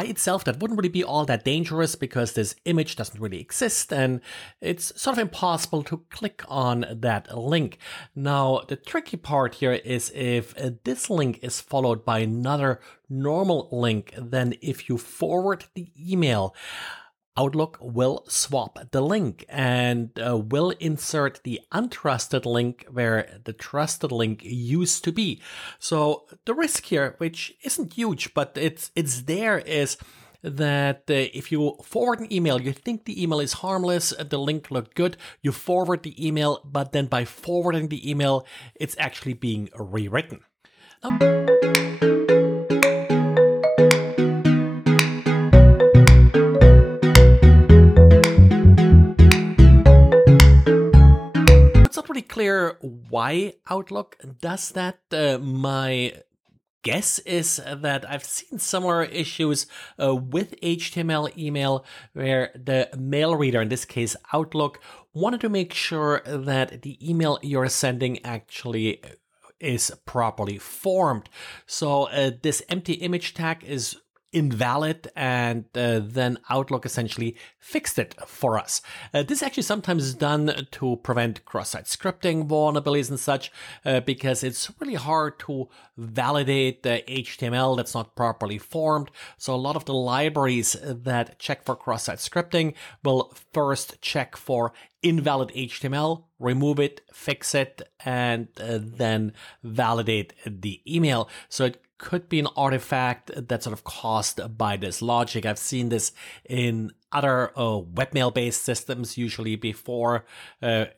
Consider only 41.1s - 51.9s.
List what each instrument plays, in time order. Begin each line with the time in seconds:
41.20 synth stab E3 C#4 G#4, marimba C#5
41.48 marimba B4
41.62 synth stab E3 C#4 G#4
41.75 finger snap
42.01 synth stab E3 C#4 D#4, marimba A4
42.28 synth stab E3 C#4 G#4, marimba B4
42.70 synth stab E3 C#4 G#4
42.82 marimba C#5, finger snap
43.09 synth stab D#3 B3 G#4
43.37 marimba B4
43.64 marimba D#5
43.78 synth stab D#3 B3 G#4, marimba B4
43.91 finger snap
44.18 synth stab D#3 B3 F#4
44.45 synth stab D#3 B3 D#4
44.86 synth stab D#3 B3 G#4
44.99 finger snap
45.26 synth stab D#3 B3 G#4
45.53 fingered electric bass B1, synth stab D#3 B3 F#4, marimba C#5
45.80 marimba B4
45.94 fingered electric bass B2, synth stab D#3 B3 F#4
46.07 fingered electric bass B1, finger snap
46.34 synth stab D#3 B3 C#4, marimba A4
46.55 marimba C#5
46.61 fingered electric bass B1, synth stab D#3 B3 F#4, marimba B4
47.02 synth stab D#3 B3 F#4
47.15 fingered electric bass B1, marimba B4, finger snap
47.42 fingered electric bass D#2, synth stab D#3 B3 F#4
47.69 fingered electric bass E2, synth stab E3 G#3 F#4, marimba G#4
47.97 fingered electric bass E2, marimba B4
48.10 synth stab E3 G#3 E4, marimba B4
48.24 finger snap
48.38 fingered electric bass F#2
48.50 synth stab E3 G#3 F#4
48.65 fingered electric bass F#2
48.77 synth stab E3 G#3 F#4
48.92 fingered electric bass E2
49.19 fingered electric bass E2, synth stab E3 G#3 F#4
49.32 finger snap
49.58 fingered electric bass C2, synth stab E3 G#3 E4
49.86 fingered electric bass C#2, synth stab E3 C#4 G#4, marimba C#5
50.12 marimba B4
50.27 fingered electric bass C#3, synth stab E3 C#4 G#4
50.40 fingered electric bass C#2, finger snap
50.66 synth stab E3 C#4 D#4, marimba A4
50.93 fingered electric bass C#2, synth stab E3 C#4 G#5
51.35 synth stab E3 C#4 D#4
51.47 fingered electric bass C#2, marimba B4, finger snap
51.74 fingered electric bass G#1, synth stab D#3 B3 G#4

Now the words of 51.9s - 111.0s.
it's not really clear why Outlook does that. Uh, my guess is that I've seen similar issues uh, with HTML email where the mail reader, in this case Outlook, wanted to make sure that the email you're sending actually is properly formed. So uh, this empty image tag is invalid and uh, then Outlook essentially fixed it for us. Uh, this actually sometimes is done to prevent cross-site scripting vulnerabilities and such uh, because it's really hard to validate the HTML that's not properly formed. So a lot of the libraries that check for cross-site scripting will first check for invalid HTML, remove it, fix it, and uh, then validate the email. So it could be an artifact that's sort of caused by this logic. I've seen this in other uh, webmail based systems usually before uh,